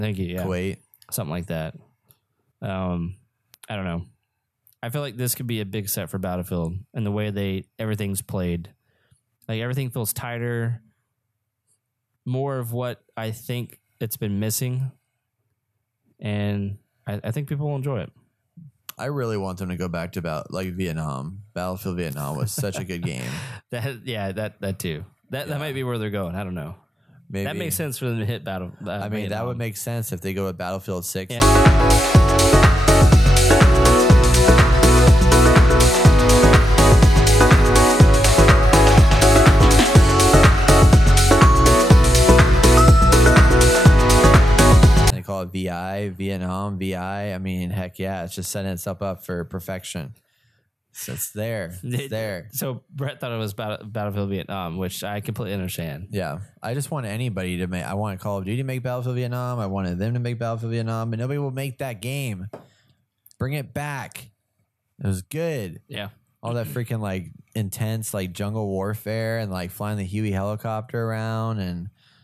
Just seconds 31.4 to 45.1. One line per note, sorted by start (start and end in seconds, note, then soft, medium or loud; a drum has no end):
31.40 31.61 G#1 loud
31.40 31.53 C#4 medium
31.40 31.53 E4 medium
31.40 31.53 F#4 medium
31.40 31.53 G#4 medium
31.40 32.78 C#5 medium
31.40 31.53 C#5 medium
31.40 32.13 E5 medium
31.40 32.84 F#5 medium
31.40 32.13 G#5 medium
31.40 32.84 G#5 medium
31.40 32.13 C#6 medium
31.40 open hi-hat loud
31.40 ride medium
31.40 tambourine medium
31.55 31.76 C#4 medium
31.55 31.76 E4 medium
31.55 31.76 F#4 medium
31.55 31.76 G#4 medium
31.55 31.76 E5 loud
31.55 tambourine soft
31.66 31.97 G#1 loud
31.66 kick loud
31.66 snare loud
31.66 clap loud
31.66 ride medium
31.66 tambourine soft
31.80 31.90 C#4 medium
31.80 31.90 E4 medium
31.80 31.90 F#4 medium
31.80 31.90 G#4 medium
31.80 31.90 B4 medium
31.80 tambourine soft
31.90 open hi-hat loud
31.90 ride medium
31.90 tambourine medium
32.04 snare medium
32.04 tambourine soft
32.15 32.46 F#1 medium
32.15 32.50 C#4 medium
32.15 32.50 E4 medium
32.15 36.84 F#4 medium
32.15 32.50 F#4 medium
32.15 32.50 A4 medium
32.15 32.50 C#5 medium
32.15 33.84 F#5 medium
32.15 36.01 E6 medium
32.15 33.84 F#6 medium
32.15 kick loud
32.15 ride medium
32.15 tambourine medium
32.15 cabasa soft
32.28 snare medium
32.28 tambourine soft
32.28 cabasa soft
32.33 36.84 B4 medium
32.39 snare soft
32.39 open hi-hat loud
32.39 ride medium
32.39 tambourine medium
32.39 cabasa medium
32.53 32.83 F#1 loud
32.53 32.63 C#4 medium
32.53 32.63 E4 medium
32.53 32.63 F#4 medium
32.53 32.63 A4 medium
32.53 32.63 D#5 medium
32.53 36.05 E5 medium
32.53 tambourine soft
32.53 cabasa soft
32.63 kick loud
32.63 snare loud
32.63 clap loud
32.63 ride medium
32.63 tambourine soft
32.63 cabasa soft
32.78 tambourine soft
32.88 33.19 F#1 loud
32.88 33.01 C#4 medium
32.88 33.01 E4 medium
32.88 33.01 F#4 medium
32.88 33.01 A4 medium
32.88 33.01 D#5 loud
32.88 open hi-hat loud
32.88 ride medium
32.88 tambourine medium
32.88 cabasa medium
33.01 kick medium
33.01 tambourine soft
33.01 cabasa soft
33.12 kick loud
33.12 ride medium
33.12 tambourine medium
33.12 cabasa soft
33.26 33.56 F#1 loud
33.26 snare medium
33.26 tambourine soft
33.26 cabasa soft
33.37 open hi-hat loud
33.37 ride medium
33.37 tambourine medium
33.37 cabasa medium
33.50 33.83 C#4 medium
33.50 33.83 E4 medium
33.50 33.83 F#4 medium
33.50 33.83 A4 medium
33.50 33.83 C#5 loud
33.50 tambourine soft
33.50 cabasa soft
33.61 33.92 B1 medium
33.61 kick loud
33.61 snare loud
33.61 clap loud
33.61 ride medium
33.61 tambourine soft
33.61 cabasa soft
33.74 tambourine soft
33.74 cabasa soft
33.85 33.99 B3 medium
33.85 33.99 E4 medium
33.85 33.99 F#4 medium
33.85 33.99 A4 medium
33.85 36.03 B4 medium
33.85 33.99 C#5 medium
33.85 36.03 A5 medium
33.85 open hi-hat loud
33.85 ride medium
33.85 tambourine medium
33.85 cabasa medium
33.99 tambourine soft
33.99 cabasa soft
34.10 34.41 B1 medium
34.10 34.23 B3 medium
34.10 34.23 E4 medium
34.10 34.23 F#4 medium
34.10 34.23 A4 medium
34.10 34.23 B4 medium
34.10 kick loud
34.10 ride medium
34.10 tambourine soft
34.10 cabasa soft
34.24 open hi-hat medium
34.24 tambourine soft
34.24 cabasa soft
34.34 open hi-hat loud
34.34 ride medium
34.34 tambourine medium
34.34 cabasa medium
34.48 34.78 B1 loud
34.48 34.66 B3 medium
34.48 34.66 E4 medium
34.48 34.66 F#4 medium
34.48 34.66 A4 medium
34.48 34.66 B4 medium
34.48 tambourine soft
34.48 cabasa soft
34.58 kick loud
34.58 snare loud
34.58 clap loud
34.58 ride medium
34.58 tambourine soft
34.58 cabasa soft
34.72 tambourine soft
34.83 35.14 B1 loud
34.83 34.96 B3 medium
34.83 34.96 E4 medium
34.83 34.96 F#4 medium
34.83 34.96 A4 medium
34.83 34.96 B4 medium
34.83 open hi-hat loud
34.83 ride medium
34.83 tambourine loud
34.83 cabasa medium
34.97 snare soft
34.97 tambourine soft
34.97 cabasa soft
35.07 kick loud
35.07 ride medium
35.07 tambourine soft
35.07 cabasa soft
35.21 35.51 B1 loud
35.21 tambourine soft
35.21 cabasa soft
35.32 35.43 B3 medium
35.32 35.44 E4 medium
35.32 35.43 F#4 medium
35.32 35.43 A4 medium
35.32 35.43 B4 medium
35.32 open hi-hat loud
35.32 ride medium
35.32 tambourine medium
35.32 cabasa medium
35.45 35.64 B3 medium
35.45 35.64 E4 medium
35.45 35.64 F#4 medium
35.45 35.64 A4 medium
35.45 35.64 D#5 medium
35.45 tambourine soft
35.45 cabasa soft
35.56 35.88 B1 medium
35.56 kick loud
35.56 snare loud
35.56 clap loud
35.56 ride medium
35.56 tambourine medium
35.56 cabasa soft
35.70 35.80 B3 medium
35.70 35.80 E4 medium
35.70 35.80 F#4 medium
35.70 35.80 A4 medium
35.70 35.80 B4 medium
35.70 tambourine soft
35.70 cabasa soft
35.80 open hi-hat loud
35.80 ride medium
35.80 tambourine medium
35.80 cabasa medium
35.94 snare medium
35.94 tambourine soft
35.94 cabasa soft
36.05 36.36 G#1 loud
36.05 36.40 B3 medium
36.05 36.40 D#4 medium
36.05 36.40 F#4 medium
36.05 36.40 G#4 medium
36.05 37.98 G#4 medium
36.05 36.40 B4 medium
36.05 37.98 F#5 medium
36.05 40.64 G#5 medium
36.05 37.98 B5 medium
36.05 kick loud
36.05 ride medium
36.05 tambourine medium
36.05 cabasa soft
36.19 snare medium
36.19 tambourine soft
36.19 cabasa soft
36.23 40.64 C#5 medium
36.29 snare soft
36.29 open hi-hat loud
36.29 ride medium
36.29 tambourine medium
36.29 cabasa medium
36.43 36.73 G#1 loud
36.43 36.53 B3 medium
36.43 36.53 D#4 medium
36.43 36.53 F#4 medium
36.43 36.53 G#4 medium
36.43 36.53 C#5 medium
36.43 tambourine soft
36.43 cabasa soft
36.54 kick loud
36.54 snare loud
36.54 clap loud
36.54 ride medium
36.54 tambourine medium
36.54 cabasa soft
36.67 tambourine soft
36.78 37.09 G#1 loud
36.78 36.91 B3 medium
36.78 36.91 D#4 medium
36.78 36.91 F#4 medium
36.78 36.91 G#4 medium
36.78 36.91 C#5 loud
36.78 open hi-hat medium
36.78 ride medium
36.78 tambourine medium
36.78 cabasa medium
36.92 40.61 F#5 medium
36.92 kick medium
36.92 tambourine soft
36.92 cabasa soft
37.02 kick loud
37.02 ride medium
37.02 tambourine medium
37.02 cabasa soft
37.16 37.46 G#1 loud
37.16 snare medium
37.16 tambourine soft
37.16 cabasa soft
37.27 open hi-hat loud
37.27 ride medium
37.27 tambourine medium
37.27 cabasa medium
37.40 37.73 B3 medium
37.40 37.73 D#4 medium
37.40 37.73 F#4 medium
37.40 37.73 G#4 medium
37.40 37.73 B4 loud
37.40 tambourine soft
37.40 cabasa soft
37.51 37.83 G#1 medium
37.51 kick loud
37.51 snare loud
37.51 clap loud
37.51 ride medium
37.51 tambourine medium
37.51 cabasa soft
37.64 tambourine soft
37.64 cabasa soft
37.76 37.89 B3 medium
37.76 37.89 D#4 medium
37.76 37.89 F#4 medium
37.76 37.89 G#4 medium
37.76 37.89 C#5 loud
37.76 open hi-hat loud
37.76 ride medium
37.76 tambourine medium
37.76 cabasa medium
37.89 tambourine soft
37.89 cabasa soft
38.00 38.31 G#1 medium
38.00 38.13 C#4 medium
38.00 38.13 E4 medium
38.00 38.13 F#4 medium
38.00 38.13 G#4 medium
38.00 38.13 B4 medium
38.00 39.93 C#5 medium
38.00 39.93 E5 medium
38.00 39.93 G#5 medium
38.00 kick loud
38.00 ride medium
38.00 tambourine soft
38.00 cabasa soft
38.13 open hi-hat medium
38.13 tambourine soft
38.13 cabasa soft
38.24 snare loud
38.24 open hi-hat loud
38.24 ride medium
38.24 tambourine medium
38.24 cabasa medium
38.38 38.68 G#1 loud
38.38 38.56 C#4 medium
38.38 38.56 E4 medium
38.38 38.56 F#4 medium
38.38 38.56 G#4 medium
38.38 38.56 B4 medium
38.38 tambourine soft
38.38 cabasa soft
38.49 kick loud
38.49 clap loud
38.49 ride medium
38.49 tambourine medium
38.49 cabasa soft
38.63 tambourine soft
38.73 39.05 G#1 loud
38.73 38.86 C#4 medium
38.73 38.86 E4 medium
38.73 38.86 F#4 medium
38.73 38.86 G#4 medium
38.73 38.86 B4 loud
38.73 snare loud
38.73 open hi-hat loud
38.73 ride medium
38.73 tambourine medium
38.73 cabasa medium
38.87 snare loud
38.87 ride medium
38.87 tambourine soft
38.87 cabasa soft
38.98 kick loud
38.98 snare loud
38.98 ride medium
38.98 tambourine soft
38.98 cabasa soft
39.11 39.41 G#1 loud
39.11 snare loud
39.11 ride medium
39.11 tambourine soft
39.11 cabasa soft
39.21 39.34 C#4 medium
39.21 39.34 E4 medium
39.21 39.34 F#4 medium
39.21 39.34 G#4 medium
39.21 39.34 C#5 medium
39.21 open hi-hat loud
39.21 ride medium
39.21 tambourine medium
39.21 cabasa medium
39.36 39.57 C#4 loud
39.36 39.57 E4 medium
39.36 39.57 F#4 medium
39.36 39.57 G#4 medium
39.36 39.57 E5 loud
39.36 tambourine soft
39.36 cabasa soft
39.46 39.78 G#1 loud
39.46 kick loud
39.46 snare medium
39.46 snare loud
39.46 clap loud
39.46 ride medium
39.46 tambourine soft
39.46 cabasa soft
39.60 39.70 C#4 medium
39.60 39.70 E4 medium
39.60 39.70 F#4 medium
39.60 39.70 G#4 medium
39.60 39.70 B4 medium
39.60 kick medium
39.60 snare medium
39.60 tambourine soft
39.60 cabasa soft
39.71 open hi-hat loud
39.71 ride medium
39.71 tambourine medium
39.71 cabasa medium
39.79 snare medium
39.85 tambourine soft
39.85 cabasa soft
39.95 40.27 F#1 medium
39.95 40.30 C#4 medium
39.95 40.30 E4 medium
39.95 40.30 F#4 medium
39.95 44.64 F#4 medium
39.95 40.30 A4 medium
39.95 40.30 C#5 medium
39.95 41.64 F#5 medium
39.95 43.82 E6 medium
39.95 41.64 F#6 medium
39.95 kick loud
39.95 ride medium
39.95 tambourine medium
39.95 crash loud
39.95 cabasa soft
40.09 snare medium
40.09 tambourine soft
40.09 cabasa soft
40.20 snare soft
40.20 open hi-hat loud
40.20 ride medium
40.20 tambourine medium
40.20 cabasa medium
40.29 44.64 B4 medium
40.33 40.63 F#1 loud
40.33 40.44 C#4 medium
40.33 40.44 E4 medium
40.33 40.44 F#4 medium
40.33 40.44 A4 medium
40.33 40.44 D#5 medium
40.33 tambourine soft
40.33 cabasa soft
40.44 kick loud
40.44 snare loud
40.44 clap loud
40.44 ride medium
40.44 tambourine medium
40.44 cabasa soft
40.58 tambourine soft
40.68 41.00 F#1 loud
40.68 40.82 C#4 loud
40.68 40.82 E4 medium
40.68 40.82 F#4 medium
40.68 40.82 A4 medium
40.68 40.82 D#5 loud
40.68 open hi-hat loud
40.68 ride medium
40.68 tambourine medium
40.68 cabasa medium
40.73 43.86 E5 loud
40.82 kick medium
40.82 tambourine soft
40.82 cabasa soft
40.93 kick loud
40.93 ride medium
40.93 tambourine medium
40.93 cabasa soft
41.06 41.36 F#1 loud
41.06 snare medium
41.06 tambourine soft
41.06 cabasa soft
41.17 open hi-hat loud
41.17 ride medium
41.17 tambourine medium
41.17 cabasa medium
41.31 41.63 C#4 loud
41.31 41.63 E4 medium
41.31 41.63 F#4 medium
41.31 41.63 A4 medium
41.31 41.63 C#5 loud
41.31 tambourine soft
41.31 cabasa soft
41.42 41.73 B1 medium
41.42 41.72 C#6 medium
41.42 kick loud
41.42 snare loud
41.42 clap loud
41.42 ride medium
41.42 tambourine soft
41.42 cabasa soft
41.55 tambourine soft
41.55 cabasa soft
41.66 41.79 B3 medium
41.66 41.79 E4 medium
41.66 41.79 F#4 medium
41.66 41.79 A4 medium
41.66 43.83 B4 medium
41.66 41.79 C#5 loud
41.66 43.83 A5 medium
41.66 open hi-hat loud
41.66 ride medium
41.66 tambourine medium
41.66 cabasa medium
41.80 tambourine soft
41.80 cabasa soft
41.90 42.22 B1 medium
41.90 42.04 B3 medium
41.90 42.04 E4 medium
41.90 42.04 F#4 medium
41.90 42.04 A4 medium
41.90 42.04 B4 medium
41.90 kick loud
41.90 ride medium
41.90 tambourine medium
41.90 cabasa soft
42.04 open hi-hat medium
42.04 tambourine soft
42.04 cabasa soft
42.15 open hi-hat loud
42.15 ride medium
42.15 tambourine loud
42.15 cabasa medium
42.28 42.58 B1 loud
42.28 42.47 B3 medium
42.28 42.47 E4 medium
42.28 42.47 F#4 medium
42.28 42.47 A4 medium
42.28 42.47 B4 medium
42.28 tambourine soft
42.28 cabasa soft
42.39 kick loud
42.39 snare loud
42.39 clap loud
42.39 ride medium
42.39 tambourine soft
42.39 cabasa soft
42.53 tambourine soft
42.63 42.95 B1 loud
42.63 42.77 B3 medium
42.63 42.77 E4 medium
42.63 42.77 F#4 medium
42.63 42.77 A4 medium
42.63 42.77 B4 loud
42.63 open hi-hat loud
42.63 ride medium
42.63 tambourine loud
42.63 cabasa medium
42.77 42.86 E6 medium
42.77 snare soft
42.77 tambourine soft
42.77 cabasa soft
42.88 43.08 E6 medium
42.88 kick loud
42.88 ride medium
42.88 tambourine medium
42.88 cabasa soft
43.02 43.31 B1 loud
43.02 tambourine soft
43.02 cabasa soft
43.12 43.24 B3 medium
43.12 43.24 E4 medium
43.12 43.24 F#4 medium
43.12 43.24 A4 medium
43.12 43.24 B4 medium
43.12 open hi-hat loud
43.12 ride medium
43.12 tambourine loud
43.12 cabasa medium
43.26 43.44 B3 medium
43.26 43.44 E4 medium
43.26 43.44 F#4 medium
43.26 43.44 A4 medium
43.26 43.44 D#5 medium
43.26 43.91 F#6 medium
43.26 tambourine soft
43.26 cabasa soft
43.36 43.68 B1 medium
43.36 kick loud
43.36 snare loud
43.36 clap loud
43.36 ride medium
43.36 tambourine medium
43.36 cabasa soft
43.50 43.61 B3 medium
43.50 43.61 E4 medium
43.50 43.61 F#4 medium
43.50 43.61 A4 medium
43.50 43.61 B4 medium
43.50 tambourine soft
43.50 cabasa soft
43.61 open hi-hat loud
43.61 ride medium
43.61 tambourine medium
43.61 cabasa medium
43.74 snare medium
43.74 tambourine soft
43.74 cabasa soft
43.85 44.17 G#1 medium
43.85 44.20 B3 medium
43.85 44.20 D#4 medium
43.85 44.20 F#4 medium
43.85 44.20 G#4 medium
43.85 45.10 G#4 medium
43.85 44.20 B4 medium
43.85 45.10 F#5 medium
43.85 45.10 G#5 medium
43.85 45.10 B5 medium
43.85 kick loud
43.85 ride medium
43.85 tambourine medium
43.85 cabasa soft
43.99 snare medium
43.99 tambourine soft
43.99 cabasa soft
44.09 snare soft
44.09 open hi-hat loud
44.09 ride medium
44.09 tambourine loud
44.09 cabasa medium
44.22 44.53 G#1 loud
44.22 44.34 B3 medium
44.22 44.34 D#4 medium
44.22 44.34 F#4 medium
44.22 44.34 G#4 medium
44.22 45.10 C#5 medium
44.22 44.34 C#5 loud
44.22 tambourine soft
44.22 cabasa soft
44.34 kick loud
44.34 snare loud
44.34 clap loud
44.34 ride medium
44.34 tambourine medium
44.34 cabasa soft
44.47 tambourine soft
44.58 44.90 G#1 loud
44.58 44.72 B3 medium
44.58 44.72 D#4 medium
44.58 44.72 F#4 medium
44.58 44.72 G#4 medium
44.58 44.72 C#5 loud
44.58 open hi-hat loud
44.58 ride medium
44.58 tambourine loud
44.58 cabasa medium
44.70 45.10 F#5 medium
44.70 kick medium
44.70 tambourine soft
44.70 cabasa soft
44.83 kick loud
44.83 ride medium
44.83 tambourine medium
44.83 cabasa soft
44.96 45.10 G#1 loud
44.96 snare medium
44.96 tambourine soft
44.96 cabasa soft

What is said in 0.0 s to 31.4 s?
Thank you. Yeah, Kuwait. something like that. Um, I don't know. I feel like this could be a big set for Battlefield and the way they everything's played. Like everything feels tighter, more of what I think it's been missing, and I, I think people will enjoy it. I really want them to go back to about like Vietnam. Battlefield Vietnam was such a good game. That yeah, that that too. That that might be where they're going. I don't know. Maybe That makes sense for them to hit battle. Uh, I mean, that Vietnam. would make sense if they go with Battlefield Six Yeah.